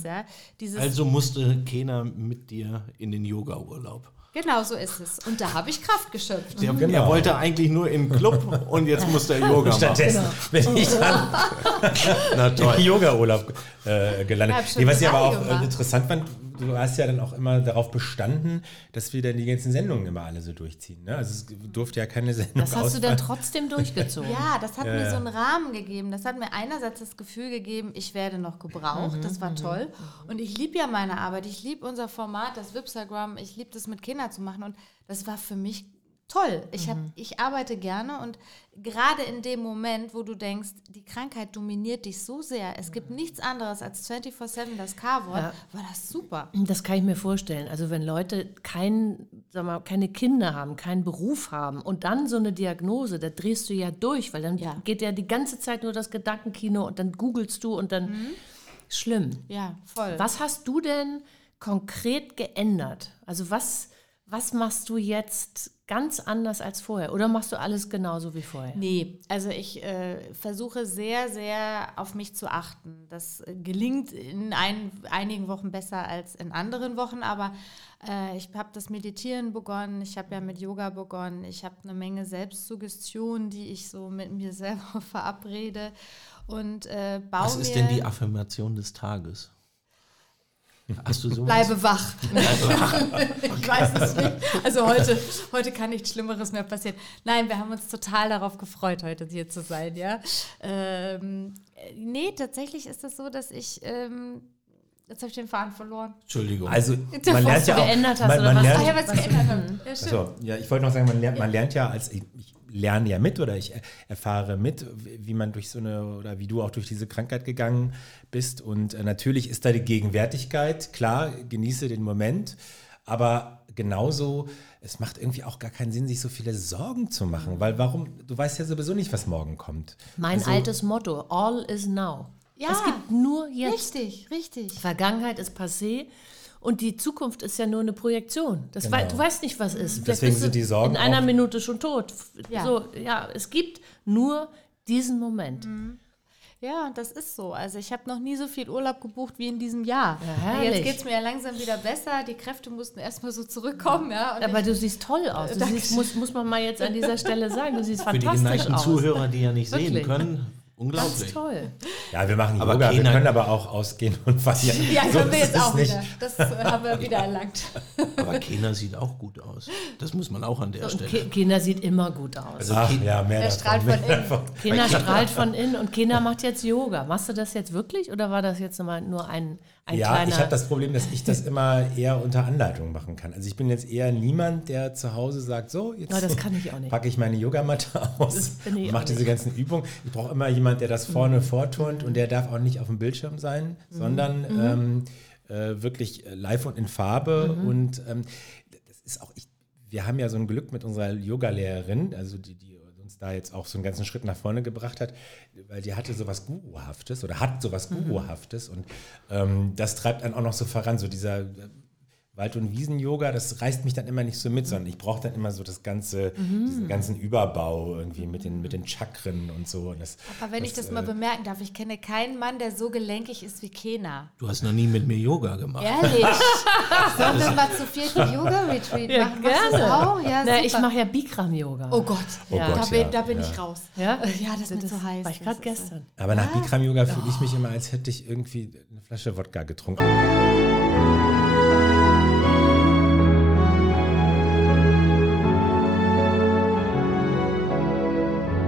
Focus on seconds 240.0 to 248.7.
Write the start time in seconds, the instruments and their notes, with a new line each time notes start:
Already playing: grand piano A1 A2, double bass section A1, harp A2 C#4 E4, french horn section A3, cello section F#4, clarinet A4, violin section A4 A5
240.04 viola section E3 E4
240.21 viola section A3 C#4, grand piano C#4 E4 E5, cello section E4, harp E4
240.40 viola section E3 E4
240.57 viola section A3 C#4, harp C#4, cello section F#4
240.76 viola section E3 E4
240.94 grand piano E1 E2, harp E2, double bass section E2, viola section B3 E4, french horn section B3, cello section G#4, violin section B4 B5, clarinet B4
241.12 viola section G#3 G#4
241.31 harp G#3, viola section B3 E4
241.50 viola section G#3 G#4
241.68 grand piano G#3 E4 E5, viola section B3 E4, harp E4, cello section G#4
241.87 viola section G#3 G#4
242.06 harp G#3, viola section B3 E4, cello section F#4
242.25 viola section G#3 G#4
242.43 grand piano E1 E2, harp E2, viola section E3 C#4, french horn section C#4, cello section E4, clarinet C#5, violin section C#5 C#6
242.62 viola section G#3 E4
242.81 viola section E3 C#4, harp G#3
243.00 viola section G#3 E4
243.18 viola section E3 C#4, grand piano G#3 E4 C#5, harp E4, cello section G#4
243.37 viola section G#3 E4
243.54 viola section E3 C#4, french horn section F#3, harp G#3, violin section F#4 F#5, clarinet F#4, cello section F#4
243.74 viola section G#3 E4
243.91 grand piano E1 E2, harp E2, viola section E3 C#4, cello section E4, violin section G#4 G#5, clarinet G#4, french horn section G#4
244.13 viola section A3 E4
244.30 viola section E3 C#4, harp A3, cello section G#4
244.50 viola section A3 E4
244.69 viola section E3 C#4, grand piano A3 E4 C#5, harp E4
244.88 viola section A3 E4
245.06 viola section E3 C#4, harp A3
245.25 viola section A3 E4
245.42 grand piano F#1 F#2, double bass section F#2, harp F#2, viola section F#3 C#4, french horn section A3, cello section F#4, violin section A4 A5, clarinet A4
245.63 viola section A3 F#4
245.80 viola section F#3 C#4, harp A3, cello section A4
246.01 viola section A3 F#4
246.17 viola section F#3 C#4, grand piano A3 C#4 C#5, harp C#4
246.38 viola section A3 F#4
246.55 viola section F#3 C#4, harp A3
246.73 french horn section G#3, viola section A3 F#4, violin section G#4 G#5, clarinet G#4
246.91 double bass section C#2, grand piano C#2 C#3, harp C#3, viola section E3 C#4, french horn section F#3, violin section F#4 F#5, clarinet F#4, cello section G#4
247.14 viola section G#3 E4
247.31 viola section E3 C#4, harp C#4, cello section B4
247.52 viola section G#3 E4
247.69 french horn section E3, viola section E3 C#4, grand piano G#3 C#4 C#5, clarinet E4, violin section E4 E5, harp C#5
247.91 viola section G#3 E4
248.09 viola section E3 C#4, harp C#4
248.29 viola section G#3 E4
248.47 grand piano F#1 F#2, harp F#2, double bass section F#2, french horn section C#3, viola section F#3 C#4, violin section C#4 C#5, clarinet C#4, cello section A4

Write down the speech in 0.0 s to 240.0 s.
ja. Dieses, Also musste Kena mit dir in den Yoga-Urlaub. genau so ist es. Und da habe ich Kraft geschöpft. Der, Genau. Er wollte eigentlich nur in den Club und jetzt musste er Yoga machen. Stattdessen bin ich dann Na toll. Yoga-Urlaub äh, gelandet. Schon nee, was ich aber auch gemacht. äh, interessant fand, du hast ja dann auch immer darauf bestanden, dass wir dann die ganzen Sendungen immer alle so durchziehen. Ne? Also es durfte ja keine Sendung Das hast du dann ausfallen. trotzdem durchgezogen. Ja, das hat Ja, mir so einen Rahmen gegeben. Das hat mir einerseits das Gefühl gegeben, ich werde noch gebraucht. das war toll. Und ich liebe ja meine Arbeit. Ich liebe unser Format, das Wipsagram. Ich liebe das mit Kindern zu machen. Und das war für mich toll. Ich, hab, ich arbeite gerne und gerade in dem Moment, wo du denkst, die Krankheit dominiert dich so sehr, es gibt nichts anderes als 24-7 das K-Wort, Ja. war das super. Das kann ich mir vorstellen. Also wenn Leute kein, sag mal, keine Kinder haben, keinen Beruf haben und dann so eine Diagnose, da drehst du ja durch, weil dann Ja. geht ja die ganze Zeit nur das Gedankenkino und dann googelst du und dann schlimm. Ja, voll. Was hast du denn konkret geändert? Also was, was machst du jetzt ganz anders als vorher? Oder machst du alles genauso wie vorher? Nee, also ich äh, versuche sehr, sehr auf mich zu achten. Das gelingt in ein, einigen Wochen besser als in anderen Wochen, aber äh, ich habe das Meditieren begonnen, ich habe ja mit Yoga begonnen, ich habe eine Menge Selbstsuggestion, die ich so mit mir selber verabrede und äh, baue Was ist mir denn die Affirmation des Tages? Hast du sowas? Bleibe wach. ich weiß es nicht. Also heute, heute kann nichts Schlimmeres mehr passieren. Nein, wir haben uns total darauf gefreut, heute hier zu sein, ja. Ähm, äh, nee, tatsächlich ist es so, dass ich. Ähm, jetzt habe ich den Faden verloren. Entschuldigung. Also Der man lernt ja auch, geändert hast man, man lernt, Ah ja, was geändert haben. Ja, stimmt. So, ja, ich wollte noch sagen, man lernt, man lernt ja als ich, ich lerne ja mit oder ich erfahre mit, wie man durch so eine oder wie du auch durch diese Krankheit gegangen bist. Und äh, natürlich ist da die Gegenwärtigkeit, klar, genieße den Moment, aber genauso, es macht irgendwie auch gar keinen Sinn, sich so viele Sorgen zu machen, weil warum, du weißt ja sowieso nicht, was morgen kommt. Mein Also- altes Motto, all is now. Ja, es gibt nur jetzt. Richtig, richtig. Vergangenheit ist passé und die Zukunft ist ja nur eine Projektion. Das wei du weißt nicht, was ist. Deswegen sind die Sorgen in einer Minute schon tot. Ja. So, ja, es gibt nur diesen Moment. Ja, das ist so. Also ich habe noch nie so viel Urlaub gebucht wie in diesem Jahr. Ja, herrlich. Jetzt geht es mir ja langsam wieder besser. Die Kräfte mussten erstmal so zurückkommen. Ja, und Aber ich, du siehst toll aus. Du siest, muss, muss man mal jetzt an dieser Stelle sagen. Du siehst Für die fantastisch geneigten aus. Zuhörer, die ja nicht sehen Wirklich. Können, Ganz unglaublich. toll. Ja, wir machen Aber Yoga, wir können aber auch ausgehen und feiern. ja, So können wir ist jetzt es auch nicht. wieder. Das äh, haben wir wieder erlangt. Aber Kena sieht auch gut aus. Das muss man auch an der Und Stelle. Kinder sieht immer gut aus. Also Ach ja, mehr Er strahlt von innen. Kinder strahlt von innen und Kinder macht jetzt Yoga. Machst du das jetzt wirklich oder war das jetzt nur ein, ein Ja, kleiner... ich habe das Problem, dass ich das immer eher unter Anleitung machen kann. Also ich bin jetzt eher niemand, der zu Hause sagt, so, jetzt kann ich packe ich meine Yogamatte aus und mache diese ganzen Übungen. Ich brauche immer jemand, der das vorne vorturnt und der darf auch nicht auf dem Bildschirm sein, Mhm. sondern ähm, äh, wirklich äh, live und in Farbe. Mhm. Und ähm, das ist auch, ich, wir haben ja so ein Glück mit unserer Yoga-Lehrerin, also die, die uns da jetzt auch so einen ganzen Schritt nach vorne gebracht hat, weil die hatte sowas Guruhaftes oder hat sowas Mhm. Guruhaftes und ähm, das treibt einen auch noch so voran, so dieser Wald- und Wiesen-Yoga, das reißt mich dann immer nicht so mit, sondern ich brauche dann immer so das ganze, Mhm. diesen ganzen Überbau irgendwie mit den, mit den Chakren und so. Und das, Aber wenn ich das mal bemerken darf, ich kenne keinen Mann, der so gelenkig ist wie Kena. Du hast noch nie mit mir Yoga gemacht. Ehrlich? Sollen wir mal zu viert einen Yoga-Retreat Ja, machen? Das gerne. auch? Ja, Na, ich mache ja Bikram-Yoga. Oh Gott. Oh Ja. Gott, Da bin, ja, da bin ja. ich raus. Ja? Ja, das ist mir zu heiß. War ich Das gerade ist- gestern. Aber nach Bikram-Yoga fühle ich mich immer, als hätte ich irgendwie eine Flasche Wodka getrunken.